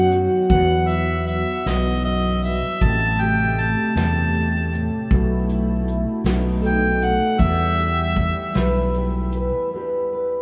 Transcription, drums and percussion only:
0.11 closed hi-hat soft
0.50 kick medium
0.50 closed hi-hat medium
0.89 closed hi-hat soft
1.27 closed hi-hat soft
1.66 snare medium
1.66 closed hi-hat medium
2.05 closed hi-hat soft
2.43 closed hi-hat soft
2.81 kick medium
2.81 closed hi-hat medium
3.20 closed hi-hat soft
3.58 closed hi-hat soft
3.96 snare medium
3.96 closed hi-hat medium
4.34 closed hi-hat soft
4.73 closed hi-hat soft
5.11 kick medium
5.11 closed hi-hat medium
5.49 closed hi-hat soft
5.88 closed hi-hat soft
6.25 snare medium
6.25 closed hi-hat medium
6.63 closed hi-hat soft
7.01 closed hi-hat soft
7.39 kick medium
7.39 closed hi-hat medium
7.78 closed hi-hat soft
8.16 kick medium
8.16 closed hi-hat soft
8.54 snare medium
8.54 closed hi-hat medium
8.94 closed hi-hat soft
9.32 closed hi-hat soft

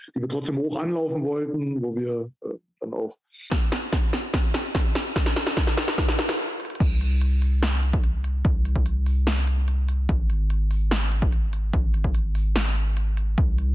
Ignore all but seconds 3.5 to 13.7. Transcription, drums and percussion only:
3.51 kick medium
3.51 snare medium
3.51 closed hi-hat medium
3.72 snare medium
3.72 closed hi-hat medium
3.93 kick loud
3.93 snare medium
3.93 closed hi-hat medium
4.13 snare medium
4.13 closed hi-hat medium
4.34 kick loud
4.34 snare medium
4.34 closed hi-hat medium
4.54 snare medium
4.54 closed hi-hat medium
4.75 kick loud
4.75 snare medium
4.75 closed hi-hat medium
4.95 snare medium
4.95 closed hi-hat soft
4.99 closed hi-hat medium
5.02 closed hi-hat medium
5.16 kick loud
5.16 snare medium
5.16 closed hi-hat medium
5.26 snare medium
5.36 snare medium
5.36 closed hi-hat medium
5.47 snare medium
5.57 kick loud
5.57 snare medium
5.57 closed hi-hat medium
5.67 snare medium
5.77 snare loud
5.77 closed hi-hat medium
5.88 snare medium
5.98 kick loud
5.98 snare loud
5.98 closed hi-hat medium
6.08 snare medium
6.19 snare loud
6.19 closed hi-hat medium
6.29 snare medium
6.60 closed hi-hat medium
6.65 closed hi-hat medium
6.70 closed hi-hat medium
6.75 closed hi-hat medium
6.80 kick loud
6.80 closed hi-hat medium
6.80 crash loud
7.01 closed hi-hat medium
7.21 closed hi-hat medium
7.42 open hi-hat medium
7.63 snare loud
7.63 closed hi-hat medium
7.83 closed hi-hat medium
7.93 kick loud
8.04 closed hi-hat medium
8.24 closed hi-hat medium
8.45 kick loud
8.45 closed hi-hat medium
8.65 closed hi-hat medium
8.76 kick medium
8.86 closed hi-hat medium
9.06 open hi-hat medium
9.27 snare loud
9.27 closed hi-hat medium
9.47 closed hi-hat medium
9.68 closed hi-hat medium
9.89 closed hi-hat medium
10.09 kick loud
10.09 closed hi-hat medium
10.30 closed hi-hat medium
10.50 closed hi-hat medium
10.71 open hi-hat medium
10.91 snare loud
10.91 closed hi-hat medium
11.12 closed hi-hat medium
11.22 kick loud
11.32 closed hi-hat medium
11.53 closed hi-hat medium
11.73 kick loud
11.73 closed hi-hat medium
11.94 closed hi-hat medium
12.04 kick medium
12.15 closed hi-hat medium
12.35 open hi-hat medium
12.56 snare loud
12.56 closed hi-hat medium
12.76 closed hi-hat medium
12.97 closed hi-hat medium
13.17 closed hi-hat medium
13.38 kick loud
13.38 closed hi-hat medium
13.58 closed hi-hat medium

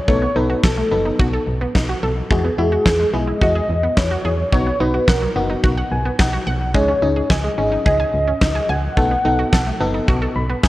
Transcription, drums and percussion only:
0.08 kick loud
0.63 kick loud
0.63 snare loud
1.19 kick loud
1.75 kick loud
1.75 snare loud
2.30 kick loud
2.86 kick loud
2.86 snare loud
3.42 kick loud
3.97 kick loud
3.97 snare loud
4.52 kick medium
5.08 kick loud
5.08 snare loud
5.64 kick loud
6.19 kick loud
6.19 snare loud
6.75 kick loud
7.30 kick loud
7.30 snare loud
7.86 kick loud
8.41 kick loud
8.41 snare loud
8.97 kick loud
9.52 kick loud
9.52 snare loud
10.08 kick loud
10.64 kick loud
10.64 snare loud

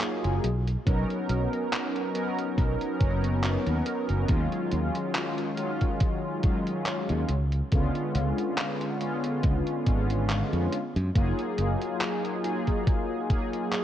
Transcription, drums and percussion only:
0.01 clap loud
0.01 closed hi-hat medium
0.24 closed hi-hat soft
0.44 closed hi-hat medium
0.67 closed hi-hat medium
0.87 kick loud
0.87 closed hi-hat medium
1.10 closed hi-hat soft
1.29 closed hi-hat medium
1.53 closed hi-hat medium
1.73 clap loud
1.73 closed hi-hat medium
1.96 closed hi-hat soft
2.15 closed hi-hat medium
2.39 closed hi-hat medium
2.58 kick loud
2.58 closed hi-hat medium
2.81 closed hi-hat soft
3.01 kick loud
3.01 closed hi-hat medium
3.24 closed hi-hat medium
3.44 clap loud
3.44 closed hi-hat medium
3.67 closed hi-hat soft
3.86 closed hi-hat medium
4.09 closed hi-hat soft
4.29 kick loud
4.29 closed hi-hat medium
4.52 closed hi-hat soft
4.72 closed hi-hat medium
4.95 closed hi-hat soft
5.15 clap loud
5.15 closed hi-hat medium
5.38 closed hi-hat soft
5.57 closed hi-hat medium
5.81 kick medium
5.81 closed hi-hat medium
6.00 kick loud
6.00 closed hi-hat medium
6.43 kick loud
6.43 closed hi-hat medium
6.67 closed hi-hat medium
6.86 clap loud
6.86 closed hi-hat medium
7.09 closed hi-hat soft
7.29 closed hi-hat medium
7.52 closed hi-hat soft
7.72 kick loud
7.72 closed hi-hat medium
7.95 closed hi-hat soft
8.15 closed hi-hat medium
8.38 closed hi-hat medium
8.58 clap loud
8.58 closed hi-hat medium
8.81 closed hi-hat soft
9.01 closed hi-hat medium
9.24 closed hi-hat soft
9.43 kick loud
9.43 closed hi-hat medium
9.67 closed hi-hat soft
9.87 kick loud
9.87 closed hi-hat medium
10.10 closed hi-hat medium
10.29 clap loud
10.29 closed hi-hat medium
10.53 closed hi-hat soft
10.72 closed hi-hat medium
10.96 closed hi-hat soft
11.15 kick loud
11.15 closed hi-hat medium
11.39 closed hi-hat soft
11.58 closed hi-hat medium
11.82 closed hi-hat medium
12.01 clap loud
12.01 closed hi-hat medium
12.25 closed hi-hat soft
12.44 closed hi-hat medium
12.67 kick medium
12.67 closed hi-hat medium
12.87 kick loud
12.87 closed hi-hat medium
13.30 kick loud
13.30 closed hi-hat medium
13.53 closed hi-hat medium
13.72 clap loud
13.72 closed hi-hat medium

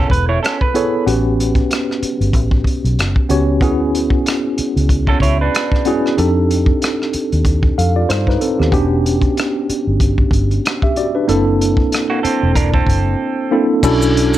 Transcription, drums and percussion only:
0.10 kick medium
0.10 closed hi-hat medium
0.44 cross-stick loud
0.44 closed hi-hat medium
0.61 kick medium
0.75 closed hi-hat medium
1.07 closed hi-hat medium
1.40 closed hi-hat medium
1.55 kick medium
1.55 closed hi-hat soft
1.71 cross-stick medium
1.71 closed hi-hat medium
1.91 cross-stick soft
2.03 closed hi-hat medium
2.21 closed hi-hat soft
2.33 kick medium
2.33 closed hi-hat medium
2.51 kick medium
2.64 kick medium
2.64 closed hi-hat medium
2.85 closed hi-hat soft
2.99 cross-stick medium
2.99 closed hi-hat medium
3.16 kick medium
3.30 closed hi-hat medium
3.61 kick medium
3.61 closed hi-hat medium
3.95 closed hi-hat medium
4.10 kick medium
4.26 cross-stick medium
4.26 closed hi-hat medium
4.58 closed hi-hat soft
4.77 closed hi-hat soft
4.89 kick medium
4.89 closed hi-hat medium
5.07 kick medium
5.20 kick medium
5.20 closed hi-hat medium
5.55 cross-stick loud
5.55 closed hi-hat medium
5.72 kick medium
5.72 cross-stick soft
5.85 closed hi-hat medium
6.06 cross-stick soft
6.18 closed hi-hat medium
6.51 closed hi-hat medium
6.66 kick medium
6.82 cross-stick medium
6.82 closed hi-hat medium
7.02 cross-stick soft
7.13 closed hi-hat soft
7.32 closed hi-hat soft
7.45 kick medium
7.45 closed hi-hat medium
7.63 kick medium
7.79 closed hi-hat medium
8.10 cross-stick loud
8.10 closed hi-hat medium
8.27 kick medium
8.27 cross-stick soft
8.41 closed hi-hat medium
8.62 cross-stick soft
8.72 kick medium
8.72 closed hi-hat medium
9.06 closed hi-hat medium
9.22 kick medium
9.22 closed hi-hat soft
9.37 cross-stick medium
9.37 closed hi-hat medium
9.70 closed hi-hat medium
10.00 kick medium
10.00 closed hi-hat medium
10.18 kick medium
10.31 kick medium
10.31 closed hi-hat medium
10.51 closed hi-hat soft
10.65 cross-stick loud
10.65 closed hi-hat medium
10.82 kick medium
10.96 closed hi-hat medium
11.29 closed hi-hat medium
11.61 closed hi-hat medium
11.77 kick medium
11.92 cross-stick medium
11.92 closed hi-hat medium
12.25 closed hi-hat medium
12.56 kick medium
12.56 closed hi-hat medium
12.74 kick medium
12.87 kick medium
12.87 closed hi-hat medium
13.83 kick loud
13.83 crash loud
13.83 maracas medium
14.02 maracas soft
14.17 closed hi-hat medium
14.34 maracas soft

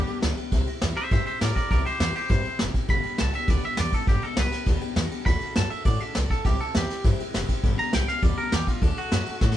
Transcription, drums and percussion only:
0.08 ride medium
0.22 snare loud
0.22 ride medium
0.37 ride medium
0.52 kick loud
0.52 ride medium
0.67 ride medium
0.81 snare loud
0.81 ride medium
0.97 ride medium
1.11 kick loud
1.11 ride medium
1.26 ride medium
1.41 snare loud
1.41 ride medium
1.56 kick medium
1.56 ride medium
1.71 kick loud
1.71 ride medium
1.86 ride medium
2.00 snare loud
2.00 ride loud
2.15 ride medium
2.29 kick loud
2.29 ride medium
2.45 ride medium
2.59 snare loud
2.59 ride medium
2.74 kick medium
2.74 ride medium
2.88 kick loud
2.88 ride medium
3.03 ride medium
3.18 snare loud
3.18 ride medium
3.33 ride medium
3.48 kick loud
3.48 ride medium
3.63 ride medium
3.77 snare loud
3.77 ride medium
3.92 kick medium
3.92 ride medium
4.07 kick loud
4.07 ride medium
4.22 ride medium
4.37 snare loud
4.37 ride medium
4.52 snare soft
4.52 ride medium
4.66 kick loud
4.66 ride medium
4.81 ride medium
4.96 snare loud
4.96 ride medium
5.11 ride medium
5.26 kick loud
5.26 ride medium
5.41 ride medium
5.56 snare loud
5.56 ride medium
5.71 ride medium
5.85 kick loud
5.85 ride medium
6.00 ride medium
6.15 snare loud
6.15 ride medium
6.30 kick medium
6.30 ride medium
6.45 kick loud
6.45 ride medium
6.60 ride medium
6.75 snare loud
6.75 ride medium
6.90 snare soft
6.90 ride medium
7.05 kick loud
7.05 ride loud
7.20 ride medium
7.34 snare loud
7.34 ride loud
7.49 kick medium
7.49 ride medium
7.63 kick loud
7.63 ride medium
7.78 ride medium
7.93 snare loud
7.93 ride medium
8.08 snare soft
8.08 ride medium
8.22 kick loud
8.22 ride medium
8.38 ride medium
8.52 snare loud
8.52 ride medium
8.67 kick medium
8.67 ride medium
8.82 kick loud
8.82 ride medium
8.97 ride medium
9.12 snare loud
9.12 ride medium
9.26 ride medium
9.41 kick loud
9.41 snare medium
9.52 snare medium

